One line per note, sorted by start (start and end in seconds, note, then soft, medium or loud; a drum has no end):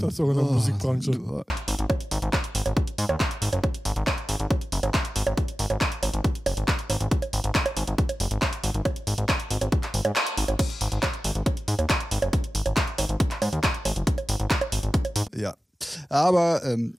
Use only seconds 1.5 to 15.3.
1.57 closed hi-hat medium
1.68 1.75 G#1 loud
1.68 open hi-hat medium
1.79 1.86 G#1 medium
1.79 closed hi-hat medium
1.90 kick loud
1.90 closed hi-hat medium
1.90 high bongo medium
2.00 closed hi-hat medium
2.11 2.18 G#1 medium
2.11 open hi-hat loud
2.22 2.29 G#1 medium
2.22 closed hi-hat medium
2.33 kick loud
2.33 clap loud
2.33 closed hi-hat medium
2.33 high bongo soft
2.44 closed hi-hat medium
2.55 2.62 G#1 medium
2.55 open hi-hat loud
2.66 2.73 G#1 medium
2.66 closed hi-hat medium
2.66 high bongo soft
2.77 kick loud
2.77 closed hi-hat medium
2.87 closed hi-hat medium
2.98 3.05 G#2 medium
2.98 open hi-hat loud
3.09 3.16 D#2 medium
3.09 closed hi-hat medium
3.09 high bongo medium
3.20 kick loud
3.20 clap loud
3.20 closed hi-hat medium
3.31 closed hi-hat medium
3.42 3.49 G#1 loud
3.42 open hi-hat medium
3.53 3.59 F#1 medium
3.53 closed hi-hat medium
3.53 high bongo soft
3.64 kick loud
3.64 closed hi-hat medium
3.64 high bongo soft
3.74 closed hi-hat medium
3.85 3.92 G#1 medium
3.85 open hi-hat loud
3.96 4.03 G#1 medium
3.96 closed hi-hat medium
4.07 kick loud
4.07 clap loud
4.07 closed hi-hat medium
4.07 high bongo medium
4.18 closed hi-hat medium
4.29 4.36 G#1 medium
4.29 open hi-hat medium
4.40 4.46 G#1 medium
4.40 closed hi-hat medium
4.50 kick loud
4.50 closed hi-hat medium
4.50 high bongo soft
4.61 closed hi-hat medium
4.72 4.79 F#1 medium
4.72 open hi-hat loud
4.83 4.90 G#1 medium
4.83 closed hi-hat medium
4.83 high bongo soft
4.94 kick loud
4.94 clap loud
4.94 closed hi-hat medium
5.05 closed hi-hat medium
5.16 5.23 G#1 medium
5.16 open hi-hat medium
5.27 5.33 G#1 medium
5.27 closed hi-hat medium
5.27 high bongo medium
5.37 kick loud
5.37 closed hi-hat medium
5.48 closed hi-hat medium
5.59 5.66 G#1 medium
5.59 open hi-hat loud
5.70 5.77 G#1 medium
5.70 closed hi-hat medium
5.70 high bongo soft
5.81 kick loud
5.81 clap loud
5.81 closed hi-hat medium
5.92 closed hi-hat medium
6.03 6.09 G#1 medium
6.03 open hi-hat medium
6.03 high bongo soft
6.14 6.20 G#1 medium
6.14 closed hi-hat medium
6.24 kick loud
6.24 closed hi-hat medium
6.35 closed hi-hat medium
6.46 6.53 F#1 medium
6.46 open hi-hat loud
6.46 high bongo medium
6.57 6.64 G#1 medium
6.57 closed hi-hat medium
6.68 kick loud
6.68 clap loud
6.68 closed hi-hat medium
6.79 closed hi-hat medium
6.90 6.96 G#1 loud
6.90 open hi-hat medium
6.90 high bongo soft
7.01 7.07 G#1 medium
7.01 closed hi-hat medium
7.11 kick loud
7.11 closed hi-hat medium
7.22 closed hi-hat medium
7.22 high bongo soft
7.33 7.40 G#1 medium
7.33 open hi-hat loud
7.44 7.51 G#1 medium
7.44 closed hi-hat medium
7.55 kick loud
7.55 clap loud
7.55 closed hi-hat medium
7.66 closed hi-hat medium
7.66 high bongo medium
7.77 7.83 G#1 medium
7.77 open hi-hat medium
7.87 7.94 G#1 medium
7.87 closed hi-hat medium
7.98 kick loud
7.98 closed hi-hat medium
8.09 closed hi-hat medium
8.09 high bongo soft
8.20 8.27 F#1 medium
8.20 open hi-hat loud
8.31 8.38 G#1 medium
8.31 closed hi-hat medium
8.42 kick loud
8.42 clap loud
8.42 closed hi-hat medium
8.42 high bongo soft
8.53 closed hi-hat medium
8.64 8.70 G#1 medium
8.64 open hi-hat medium
8.74 8.81 G#1 medium
8.74 closed hi-hat medium
8.85 kick loud
8.85 closed hi-hat medium
8.85 high bongo medium
8.96 closed hi-hat medium
9.07 9.14 G#1 medium
9.07 open hi-hat loud
9.18 9.25 G#1 medium
9.18 closed hi-hat medium
9.29 kick loud
9.29 clap loud
9.29 closed hi-hat medium
9.29 high bongo soft
9.40 closed hi-hat medium
9.50 9.57 G#1 medium
9.50 open hi-hat medium
9.61 9.68 G#1 medium
9.61 closed hi-hat medium
9.61 high bongo soft
9.72 kick loud
9.72 closed hi-hat medium
9.83 clap soft
9.83 closed hi-hat medium
9.94 10.01 G#1 medium
9.94 open hi-hat loud
10.05 10.12 G#2 medium
10.05 closed hi-hat medium
10.05 high bongo medium
10.16 clap loud
10.16 closed hi-hat medium
10.27 closed hi-hat medium
10.37 10.44 G#1 loud
10.37 open hi-hat medium
10.48 10.55 G#1 medium
10.48 closed hi-hat medium
10.48 high bongo soft
10.59 kick loud
10.59 closed hi-hat loud
10.59 crash loud
10.59 high bongo soft
10.70 closed hi-hat medium
10.81 10.88 G#1 loud
10.81 open hi-hat loud
10.92 10.99 G#1 medium
10.92 closed hi-hat medium
11.03 kick loud
11.03 clap loud
11.03 closed hi-hat loud
11.03 high bongo medium
11.14 closed hi-hat medium
11.24 11.31 G#1 loud
11.24 open hi-hat medium
11.35 11.42 G#1 medium
11.35 closed hi-hat medium
11.46 kick loud
11.46 closed hi-hat medium
11.46 high bongo soft
11.57 closed hi-hat medium
11.68 11.75 G#2 medium
11.68 open hi-hat loud
11.79 11.86 D#2 medium
11.79 closed hi-hat medium
11.79 high bongo soft
11.90 kick loud
11.90 clap loud
11.90 closed hi-hat loud
12.00 closed hi-hat medium
12.11 12.18 G#1 loud
12.11 open hi-hat medium
12.22 12.29 F#1 medium
12.22 closed hi-hat medium
12.22 high bongo medium
12.33 kick loud
12.33 closed hi-hat medium
12.44 closed hi-hat medium
12.55 12.62 G#1 medium
12.55 open hi-hat loud
12.66 12.73 G#1 medium
12.66 closed hi-hat medium
12.66 high bongo soft
12.77 kick loud
12.77 clap loud
12.77 closed hi-hat medium
12.87 closed hi-hat medium
12.98 13.05 G#1 loud
12.98 open hi-hat loud
12.98 high bongo soft
13.09 13.16 G#1 medium
13.09 closed hi-hat medium
13.20 kick loud
13.20 closed hi-hat medium
13.31 clap soft
13.31 closed hi-hat medium
13.42 13.49 G#2 loud
13.42 open hi-hat loud
13.42 high bongo medium
13.53 13.59 D#2 medium
13.53 closed hi-hat medium
13.64 kick loud
13.64 clap loud
13.64 closed hi-hat loud
13.74 closed hi-hat medium
13.85 13.92 G#1 loud
13.85 open hi-hat loud
13.85 high bongo soft
13.96 14.03 F#1 medium
13.96 closed hi-hat medium
14.07 kick loud
14.07 closed hi-hat loud
14.18 closed hi-hat soft
14.18 high bongo soft
14.29 14.36 G#1 loud
14.29 open hi-hat loud
14.40 14.46 G#1 medium
14.40 closed hi-hat medium
14.50 kick loud
14.50 clap loud
14.50 closed hi-hat medium
14.61 closed hi-hat medium
14.61 high bongo medium
14.72 14.79 G#1 medium
14.72 open hi-hat loud
14.83 14.90 G#1 medium
14.83 closed hi-hat soft
14.94 kick loud
14.94 closed hi-hat medium
15.05 closed hi-hat medium
15.05 high bongo soft
15.16 15.23 G#2 medium
15.16 open hi-hat loud